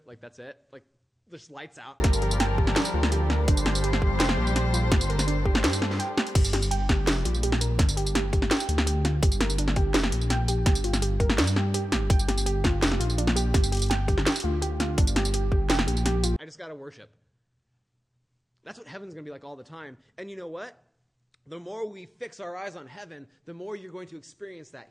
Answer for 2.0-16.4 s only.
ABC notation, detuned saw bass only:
X:1
M:4/4
L:1/8
Q:1/4=167
K:Gm
V:1 name="Detuned saw bass" clef=bass
G,,,4 z D,,3 | G,,,4 F,,, B,,,3 | G,,,4 G,,2 z2 | G,,,4 F,,, B,,,3 |
G,,,4 z D,,3 | G,,,4 F,,, B,,,3 | G,,,4 G,,3 G,,, | G,,,4 F,,, B,,,3 |
G,,,4 z D,,3 | G,,,4 F,,, B,,,3 |]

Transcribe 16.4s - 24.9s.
I just got to worship. That's what heaven's going to be like all the time. And you know what? The more we fix our eyes on heaven, the more you're going to experience that